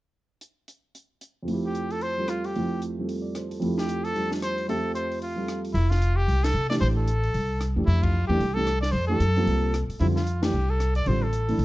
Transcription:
0.41 closed hi-hat
0.68 closed hi-hat
0.95 closed hi-hat
1.21 closed hi-hat
1.43 F2 F3
1.48 A3 E4, open hi-hat
1.54 G4
1.65 G4
1.75 closed hi-hat
1.90 A4, open hi-hat
2.01 C5, open hi-hat
2.18 G3 C4 F4 A4
2.28 F4, cross-stick, closed hi-hat
2.44 G4, open hi-hat
2.56 F2 F3 A3 E4 G4, open hi-hat
2.82 closed hi-hat
2.99 G3 C4 F4 A4
3.09 open hi-hat
3.22 D5
3.35 C5, cross-stick, closed hi-hat
3.49 A4, open hi-hat
3.60 F2 F3 A3 E4, open hi-hat
3.64 G4
3.78 G4, snare
3.89 closed hi-hat
4.04 A4, open hi-hat
4.13 F3 G3 D4 F4, open hi-hat
4.32 snare
4.42 C5, cross-stick, closed hi-hat
4.58 open hi-hat
4.68 F2 F3 A3 G4 A4 E5, open hi-hat
4.95 C5, closed hi-hat
5.12 open hi-hat
5.22 F4, open hi-hat
5.36 G3 C4 F4 A4
5.48 cross-stick, closed hi-hat
5.65 open hi-hat
5.74 F1 E4, open hi-hat
5.90 F4, snare
6.02 closed hi-hat
6.16 G4
6.28 C2, open hi-hat
6.44 A4, snare, ride
6.54 C3
6.69 E3 A3 D4 G4 D5, snare, open hi-hat
6.81 A1 C5, open hi-hat
6.97 A4
7.08 closed hi-hat
7.24 open hi-hat
7.34 C2, open hi-hat
7.61 cross-stick, closed hi-hat
7.76 E2 E3 A3 D4 G4
7.86 F2 E4, open hi-hat
8.03 F4, kick, ride
8.27 E2 E3 A3 D4 G4
8.31 G4
8.39 C2, open hi-hat
8.54 E3 A3 D4 G4 A4
8.67 cross-stick, closed hi-hat
8.81 D5, snare
8.91 F2 C5, open hi-hat
9.07 E3 A3 D4 G4 A4
9.20 F#2, closed hi-hat
9.36 G3 A#3 C4 F4, open hi-hat
9.46 C2, open hi-hat
9.74 cross-stick, closed hi-hat
9.89 muted upright bass stroke, open hi-hat
10.00 F2 D3 G3 C4 E4 F4, open hi-hat
10.16 F4, snare
10.27 closed hi-hat
10.42 E3 A3 D4 G4, snare, ride
10.53 C2
10.70 A4
10.80 cross-stick, closed hi-hat
10.95 D5, open hi-hat
11.06 A1 D3 G3 C4 F4 C5, open hi-hat
11.23 A4
11.33 closed hi-hat
11.48 E3 A3 D4 E4, open hi-hat
11.58 C2, open hi-hat

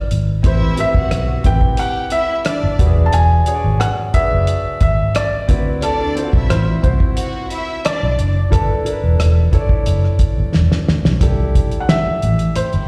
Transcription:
Already playing: D4 E4 A4 A#4 B4
0.11 G#1, closed hi-hat
0.43 A1 C4 E4 G4 B4 C5 E5, kick, closed hi-hat
0.76 C4 E4 G4 B4 E5, closed hi-hat
0.94 G1 F#4 F#5, kick
1.11 B1, cross-stick, closed hi-hat
1.44 A1 C4 E4 G4 B4 G5, kick, closed hi-hat
1.61 kick
1.77 G4 F#5 G5, closed hi-hat
2.10 E4 E5, closed hi-hat
2.45 D4 D5, cross-stick, closed hi-hat
2.63 G1
2.78 E1 D4 F#4 G4 B4, kick, closed hi-hat
2.86 G#4
3.06 A5
3.13 E1 G#5, closed hi-hat
3.45 D4 F#4 G#4 C#5, closed hi-hat
3.54 D5
3.64 G#1
3.80 F#5, cross-stick, closed hi-hat
4.13 D4 F#4 G#4 B4 E5, muted fingered electric bass stroke, kick, closed hi-hat
4.33 F#1
4.47 closed hi-hat
4.81 G#1 E5, kick, closed hi-hat
5.15 D5, cross-stick, closed hi-hat
5.48 D2 C4 E4 F#4 B4, kick, closed hi-hat
5.82 D4 A4 D5, closed hi-hat
6.15 C4 E4 F4 C5, closed hi-hat
6.24 F#4
6.33 B1 E4 E5, kick
6.50 A1 C5, cross-stick, closed hi-hat
6.82 C2 C4 E4 F#4 C5, kick, closed hi-hat
7.00 kick
7.17 F#4 F#5, closed hi-hat
7.50 E4 E5, closed hi-hat
7.84 D4 D5, cross-stick, closed hi-hat
8.03 B1
8.19 F#1, closed hi-hat
8.50 G1 D4 E4 A4 B4, kick, closed hi-hat
8.84 D4 E4 A4 A#4, closed hi-hat
8.93 B4
9.03 E1
9.20 E1, cross-stick, closed hi-hat
9.51 G1 D4 E4 A4 C#5, kick, cross-stick, closed hi-hat
9.61 D5
9.69 kick
9.86 F#1, closed hi-hat
10.04 cross-stick
10.19 muted fingered electric bass stroke, kick, closed hi-hat
10.38 G1
10.54 E1, snare
10.72 snare
10.88 D2, snare
11.05 B1, snare
11.20 C2 D4 E4 G4 A4, kick, closed hi-hat
11.55 kick, closed hi-hat
11.71 closed hi-hat
11.80 F#5
11.89 E5, snare, closed hi-hat
12.06 muted fingered electric bass stroke
12.22 A1, closed hi-hat
12.39 closed hi-hat
12.56 E4 C5 G5, muted fingered electric bass stroke, closed hi-hat
12.73 G1, closed hi-hat

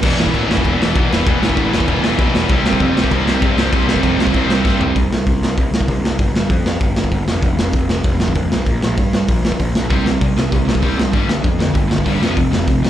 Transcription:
0.02 E1 E2 B2 E3 G3 B3 E4, kick, crash
0.17 E1 E2 B2 E3, snare
0.26 kick
0.33 A1 E2 B2 E3, kick, crash
0.49 E1 E2 B2 E3, snare
0.57 kick
0.64 E1 E2 B2 E3 G3 B3 E4, kick, crash
0.81 E1 E2 B2 E3, snare
0.95 B1 E2 B2 E3, kick, crash
1.11 E1 E2 B2 E3, snare
1.26 E1 E2 B2 E3 G3 B3 E4, kick, crash
1.41 E1 E2 B2 E3, snare
1.49 kick
1.57 A1 E2 B2 E3, kick, crash
1.72 E1 E2 B2 E3, snare
1.80 kick
1.87 E1 E2 B2 E3 G3 B3 E4, kick, crash
2.02 E1 E2 B2 E3, snare
2.18 B1 E2 B2 E3, kick, crash
2.33 E1 E2 B2 E3, snare
2.49 C2 C3 G3 C4 E4, kick, crash
2.65 C2 C3 G3 C4, snare
2.73 kick
2.80 F2 C3 G3 C4, kick, crash
2.95 C2 C3 G3 C4, snare
3.04 kick
3.11 C2 C3 G3 C4 E4, kick, crash
3.26 C2 C3 G3 C4, snare
3.42 G2 C3 G3 C4, kick, crash
3.56 C2 C3 G3 C4, snare
3.72 C2 C3 G3 C4 E4, kick, crash
3.87 C2 C3 G3 C4, snare
3.96 kick
4.03 F2 C3 G3 C4, kick, crash
4.17 C2 C3 G3 C4, snare
4.27 kick
4.34 C2 C3 G3 C4 E4, kick, crash
4.48 C2 C3 G3 C4, snare
4.64 G2 C3 G3 C4, kick, snare
4.79 C2 C3 G3 C4, floor tom
4.96 C2, kick, open hi-hat
5.10 C2, snare
5.27 C2, kick, open hi-hat
5.43 snare
5.58 C2, kick, open hi-hat
5.72 C2, snare
5.81 kick
5.88 C2, kick, open hi-hat
6.01 C2, snare
6.19 G1, kick, open hi-hat
6.33 G1, snare
6.49 F2, kick, open hi-hat
6.66 snare
6.81 G1, kick, open hi-hat
6.96 snare
7.04 kick
7.12 G1, kick, open hi-hat
7.26 F1, snare
7.42 F1, kick, open hi-hat
7.59 F1, snare
7.72 F1, kick, open hi-hat
7.89 snare
8.04 F1, kick, open hi-hat
8.20 F1, snare
8.28 kick
8.35 F1, kick, open hi-hat
8.52 B1, snare
8.66 A#1, kick, open hi-hat
8.82 A#1, snare
8.97 G2, kick, open hi-hat
9.13 snare
9.28 A#1, kick, open hi-hat
9.45 snare
9.52 kick
9.59 A#1, kick, open hi-hat
9.75 B1, snare
9.90 C2 C3 G3 C4, kick, open hi-hat
10.06 C2 C3 G3, snare
10.21 C2 C3 G3, kick, open hi-hat
10.37 C3 G3, snare
10.52 C2 C3 G3, kick, open hi-hat
10.67 C2 C3 G3, snare
10.75 kick
10.82 C2 C3 G3 C4, kick, open hi-hat
10.97 C2 C3 G3, snare
11.13 G1 G2 D3 G3, kick, open hi-hat
11.28 G1 G2 D3, snare
11.43 F2 G2 D3, kick, open hi-hat
11.59 G2 D3, snare
11.74 G1 G2 D3, kick, open hi-hat
11.90 G2 D3, snare
11.98 kick
12.05 G1 G2 D3 G3, kick, open hi-hat
12.21 F1 F2 C3 F3, snare
12.37 F1 F2 C3, kick, open hi-hat
12.52 F1 F2 C3, snare
12.67 F1 F2 C3, kick, open hi-hat
12.83 F2 C3, snare

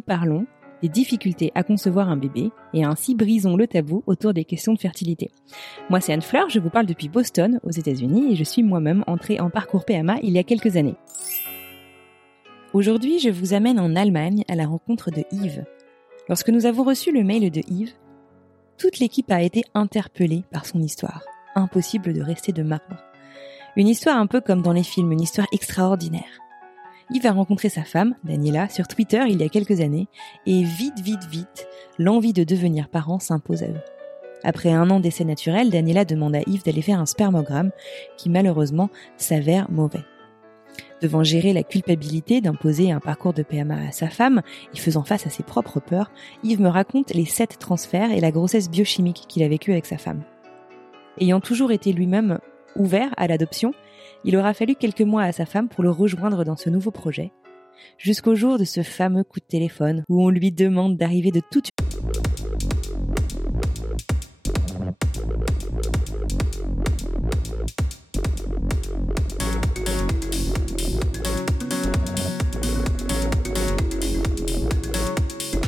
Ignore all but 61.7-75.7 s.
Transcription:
61.78 F#1, kick, closed hi-hat
61.91 closed hi-hat
62.01 A1
62.14 closed hi-hat
62.24 kick, closed hi-hat
62.37 G#1, closed hi-hat
62.60 F#1, closed hi-hat
62.71 kick, closed hi-hat
62.83 closed hi-hat
63.07 F#1
63.17 kick, closed hi-hat
63.30 E1, closed hi-hat
63.53 A1
63.63 kick, closed hi-hat
63.76 closed hi-hat
63.99 closed hi-hat
64.09 kick, closed hi-hat
64.22 closed hi-hat
64.45 F#1, closed hi-hat
64.55 F#2, kick, closed hi-hat
64.68 closed hi-hat
64.79 F#2
65.01 kick, closed hi-hat
65.14 A1, closed hi-hat
65.48 F#1, kick, closed hi-hat
65.60 closed hi-hat
65.71 A1
65.83 closed hi-hat
65.94 kick, closed hi-hat
66.06 G#1, closed hi-hat
66.30 F#1, closed hi-hat
66.40 kick, closed hi-hat
66.53 closed hi-hat
66.76 F#1
66.86 kick, closed hi-hat
66.99 E1, closed hi-hat
67.22 A1
67.32 kick, closed hi-hat
67.45 closed hi-hat
67.68 closed hi-hat
67.78 kick, closed hi-hat
67.91 closed hi-hat
68.14 F#1, closed hi-hat
68.24 F#1, kick, closed hi-hat
68.37 closed hi-hat
68.60 F#1
68.71 kick, closed hi-hat
68.83 closed hi-hat
69.06 F#1
69.17 F#1 C#4 F#4 C#5, kick, closed hi-hat
69.30 closed hi-hat
69.40 A1 F#3 C#4 C#5, open hi-hat
69.53 closed hi-hat
69.63 kick, closed hi-hat
69.76 G#1 F#4, closed hi-hat
69.86 F#3 C#4 C#5, open hi-hat
69.99 F#1, closed hi-hat
70.09 E4, kick, closed hi-hat
70.22 E4, closed hi-hat
70.32 open hi-hat
70.45 F#1
70.55 kick, closed hi-hat
70.68 E1, closed hi-hat
70.78 open hi-hat
70.91 A1
71.02 kick, closed hi-hat
71.14 C#4, closed hi-hat
71.25 F#3 C#4 C#5, open hi-hat
71.37 closed hi-hat
71.48 kick, closed hi-hat
71.60 B3, closed hi-hat
71.71 F#3 B3 C#4 C#5, open hi-hat
71.83 F#1, closed hi-hat
71.94 F#2, kick, closed hi-hat
72.07 closed hi-hat
72.17 F#2, open hi-hat
72.40 kick, closed hi-hat
72.52 A1, closed hi-hat
72.63 B3, open hi-hat
72.76 B3
72.86 F#1 G#4, kick, closed hi-hat
72.99 closed hi-hat
73.09 A1 F#3 C#4 C#5, open hi-hat
73.22 closed hi-hat
73.32 kick, closed hi-hat
73.45 G#1 F#4, closed hi-hat
73.55 F#3 C#4 C#5, open hi-hat
73.68 F#1, closed hi-hat
73.78 E4, kick, closed hi-hat
73.91 E4, closed hi-hat
74.02 E4, open hi-hat
74.14 F#1 E4
74.25 kick, closed hi-hat
74.37 E1, closed hi-hat
74.48 open hi-hat
74.60 A1
74.71 C#4, kick, closed hi-hat
74.84 C#4, closed hi-hat
74.94 F#3 C#4 C#5, open hi-hat
75.07 closed hi-hat
75.17 kick, closed hi-hat
75.30 closed hi-hat
75.40 open hi-hat
75.53 F#1 E4, closed hi-hat
75.63 kick, snare, closed hi-hat

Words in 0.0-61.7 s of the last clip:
parlons des difficultés à concevoir un bébé et ainsi brisons le tabou autour des questions de fertilité. Moi c'est Anne Fleur, je vous parle depuis Boston aux États-Unis et je suis moi-même entrée en parcours PMA il y a quelques années. Aujourd'hui, je vous amène en Allemagne à la rencontre de Yves. Lorsque nous avons reçu le mail de Yves, toute l'équipe a été interpellée par son histoire. Impossible de rester de marbre. Une histoire un peu comme dans les films, une histoire extraordinaire. Yves a rencontré sa femme, Daniela, sur Twitter il y a quelques années, et vite, vite, vite, l'envie de devenir parent s'impose à eux. Après un an d'essai naturel, Daniela demande à Yves d'aller faire un spermogramme qui malheureusement s'avère mauvais. Devant gérer la culpabilité d'imposer un parcours de PMA à sa femme et faisant face à ses propres peurs, Yves me raconte les sept transferts et la grossesse biochimique qu'il a vécue avec sa femme. Ayant toujours été lui-même ouvert à l'adoption, il aura fallu quelques mois à sa femme pour le rejoindre dans ce nouveau projet, jusqu'au jour de ce fameux coup de téléphone où on lui demande d'arriver de toute